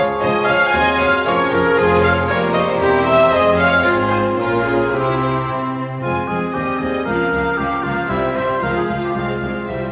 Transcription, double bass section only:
0.22 0.30 C#2 medium
0.47 0.55 C#2 medium
0.73 0.81 D#2 medium
0.98 1.06 D#2 medium
1.25 1.33 F1 medium
1.52 1.60 F1 medium
1.76 2.25 F1 medium
2.29 2.79 F1 medium
2.80 3.31 E1 medium
3.32 3.82 F1 medium
3.84 4.36 G#1 medium
4.37 4.91 A#1 soft
4.92 5.47 C2 medium
5.49 6.03 C3 medium
6.02 6.10 F1 soft
6.29 6.37 F1 soft
6.55 6.63 D#2 soft
6.80 6.88 D#2 soft
7.06 7.14 C#2 medium
7.33 7.41 C#2 medium
7.59 7.67 C#2 medium
7.84 7.92 C#2 medium
8.10 8.18 C2 medium
8.36 8.44 C2 medium
8.62 8.70 C#2 soft
8.89 8.97 C#2 soft
9.16 9.24 C2 soft
9.42 9.50 C2 soft
9.68 9.76 C2 soft

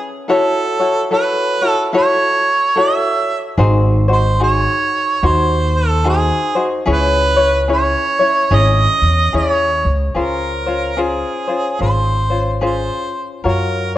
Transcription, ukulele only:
0.00 0.29 C#4 medium
0.00 0.29 E4 medium
0.00 0.27 G#4 medium
0.00 0.28 B4 medium
0.28 0.80 E4 medium
0.28 0.79 F#4 medium
0.28 0.79 A4 medium
0.28 0.78 C#5 medium
0.79 1.10 E4 soft
0.79 1.11 F#4 medium
0.79 1.10 C#5 soft
1.11 1.62 E4 medium
1.11 1.61 F#4 medium
1.11 1.62 A4 medium
1.11 1.60 C#5 medium
1.61 1.92 E4 soft
1.61 1.93 F#4 soft
1.61 1.92 C#5 medium
1.93 2.75 E4 medium
1.93 2.77 F#4 medium
1.93 2.74 A4 medium
1.93 2.76 C#5 medium
2.76 3.58 E4 medium
2.76 3.58 F#4 medium
2.76 3.58 A4 medium
2.76 3.57 C#5 medium
3.58 4.09 D#4 medium
3.58 4.08 F#4 medium
3.58 4.09 G#4 medium
3.58 4.07 C5 loud
4.08 4.39 D#4 soft
4.08 4.40 F#4 medium
4.08 4.39 C5 medium
4.40 5.22 D#4 medium
4.40 5.22 F#4 medium
4.40 5.26 G#4 medium
5.23 6.04 D#4 medium
5.23 6.04 F#4 medium
5.23 6.05 C5 medium
6.04 6.56 D#4 medium
6.04 6.55 F#4 medium
6.04 6.56 G#4 medium
6.04 6.54 C5 medium
6.55 6.86 D#4 soft
6.55 6.86 F#4 medium
6.55 6.86 C5 soft
6.85 7.38 C#4 medium
6.85 7.37 E4 medium
6.85 7.37 G#4 medium
6.85 7.35 C#5 medium
7.37 7.67 C#4 soft
7.37 7.68 E4 soft
7.37 7.68 C#5 medium
7.68 8.20 C#4 medium
7.68 8.19 E4 medium
7.68 8.20 G#4 medium
7.68 8.18 C#5 medium
8.19 8.50 C#4 soft
8.19 8.50 E4 soft
8.19 8.51 C#5 medium
8.51 9.33 C#4 medium
8.51 9.33 E4 medium
8.51 9.32 G#4 medium
8.51 9.34 C#5 medium
9.32 10.15 C#4 medium
9.32 10.15 E4 medium
9.32 10.14 G#4 medium
9.32 10.15 C#5 medium
10.14 10.67 C#4 medium
10.14 10.66 F4 medium
10.14 10.66 G#4 medium
10.14 10.65 C5 medium
10.66 10.96 C#4 soft
10.66 10.97 F4 soft
10.66 10.97 C5 soft
10.97 11.48 C#4 medium
10.97 11.48 F4 medium
10.97 11.49 G#4 medium
10.97 11.46 C5 medium
11.47 11.79 C#4 soft
11.47 11.79 F4 soft
11.47 11.79 C5 soft
11.79 12.31 C#4 medium
11.79 12.30 F4 medium
11.79 12.31 G#4 medium
11.79 12.29 C5 medium
12.30 12.60 C#4 soft
12.30 12.61 F4 soft
12.30 12.61 C5 soft
12.61 13.44 C#4 medium
12.61 13.44 F4 medium
12.61 13.43 G#4 medium
12.61 13.45 C5 medium
13.44 13.96 F4 medium
13.44 13.95 F#4 medium
13.44 13.96 A#4 medium
13.44 13.94 C#5 medium

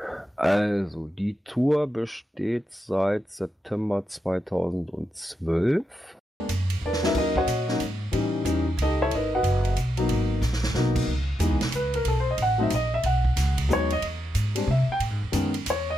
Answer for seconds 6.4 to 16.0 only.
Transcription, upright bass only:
6.49 6.81 F#2 medium
6.81 7.14 E2 medium
7.15 7.46 D#2 medium
7.47 7.79 A#2 medium
7.80 8.12 G#2 medium
8.12 8.44 A2 medium
8.45 8.77 E2 medium
8.77 9.10 C#2 medium
9.10 9.42 G#1 medium
9.43 9.75 F#1 medium
9.76 10.08 B1 medium
10.09 10.41 G#1 medium
10.42 10.73 A#1 medium
10.74 11.06 B1 medium
11.07 11.39 C#2 medium
11.39 11.50 E2 medium
11.50 11.60 C#2 soft
11.61 11.71 B1 medium
11.72 12.04 C#2 medium
12.04 12.37 B1 medium
12.38 12.70 A1 medium
12.71 13.03 A#1 medium
13.04 13.36 B1 medium
13.36 13.68 C#2 medium
13.69 14.01 D#2 medium
14.02 14.34 E2 medium
14.34 14.67 G#2 medium
14.67 14.87 C3 medium
14.88 muted upright bass stroke soft
14.99 15.10 A2 medium
15.10 15.21 G#2 soft
15.22 15.32 E2 medium
15.33 15.65 F#2 medium
15.66 15.98 E2 medium

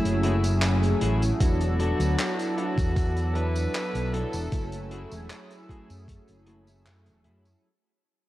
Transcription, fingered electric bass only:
0.05 0.92 F#1 medium
1.02 1.28 A1 loud
1.41 1.89 E1 loud
2.00 2.12 D2 loud
2.78 3.65 E2 loud
3.95 4.20 B1 medium
4.34 4.46 E1 medium
4.52 5.01 F#1 medium
5.12 5.24 E1 loud
5.90 6.15 F#2 loud
6.29 6.85 F#1 medium
6.86 7.08 F#2 loud
7.06 7.26 E1 medium
7.25 7.52 F#2 medium

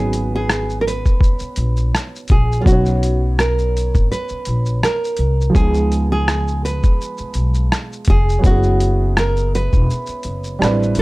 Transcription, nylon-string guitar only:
0.00 0.34 G#4 medium
0.36 0.81 G#4 medium
0.81 0.86 A#4 medium
0.87 1.90 B4 medium
2.31 2.61 G#4 medium
2.61 2.66 F4 medium
2.67 3.41 F#4 medium
3.40 4.07 A#4 medium
4.12 4.84 B4 loud
4.84 5.55 A#4 medium
5.56 6.07 G#4 medium
6.12 6.64 G#4 medium
6.65 7.68 B4 medium
8.10 8.42 G#4 loud
8.46 9.13 F#4 medium
9.19 9.51 A#4 loud
9.55 10.99 B4 loud

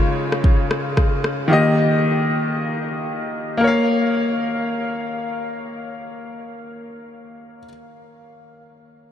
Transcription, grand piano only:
0.00 1.45 C#3 medium
0.00 1.46 G#3 medium
0.00 1.50 F4 medium
0.00 1.48 C#5 medium
1.48 3.57 D#3 medium
1.48 3.56 A#3 medium
1.48 3.59 G4 medium
1.53 3.60 D#5 medium
3.57 7.59 A#3 medium
3.57 7.63 A#4 medium
3.64 7.66 C#5 medium
3.64 7.69 F5 medium

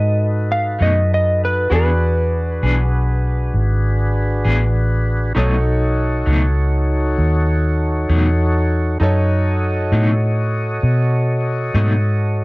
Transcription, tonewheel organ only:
0.00 1.68 D#4 medium
0.00 1.68 F#4 medium
0.00 1.68 A4 medium
0.00 1.68 B4 medium
1.71 5.33 D4 medium
1.71 5.33 F#4 medium
1.71 5.33 G#4 medium
1.71 5.33 B4 medium
5.37 8.98 D#4 medium
5.37 8.98 F#4 medium
5.37 8.98 A4 medium
5.37 8.98 C#5 medium
9.00 12.44 F#4 medium
9.00 12.44 A4 medium
9.00 12.44 C#5 medium
9.00 12.44 D#5 medium

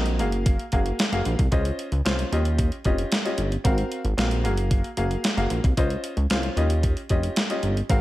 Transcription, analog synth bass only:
0.00 0.21 A#1 loud
0.20 0.57 F#1 medium
0.73 0.92 F#1 loud
1.12 1.22 F#1 medium
1.26 1.35 A#1 medium
1.39 1.48 C2 medium
1.52 1.71 C#2 medium
1.92 2.01 C#2 medium
2.05 2.24 C2 medium
2.32 2.70 D#2 loud
2.85 3.04 F1 medium
3.38 3.57 G1 medium
3.65 3.84 G#1 medium
4.04 4.14 G#1 loud
4.18 4.46 A#1 loud
4.44 4.82 F#1 loud
4.97 5.16 F#1 medium
5.37 5.47 F#1 medium
5.51 5.60 A#1 medium
5.64 5.73 C2 medium
5.77 5.96 C#2 loud
6.17 6.26 C#2 medium
6.30 6.49 C2 loud
6.57 6.94 D#2 medium
7.10 7.29 F1 medium
7.63 7.82 G1 medium
7.89 8.00 G#1 medium

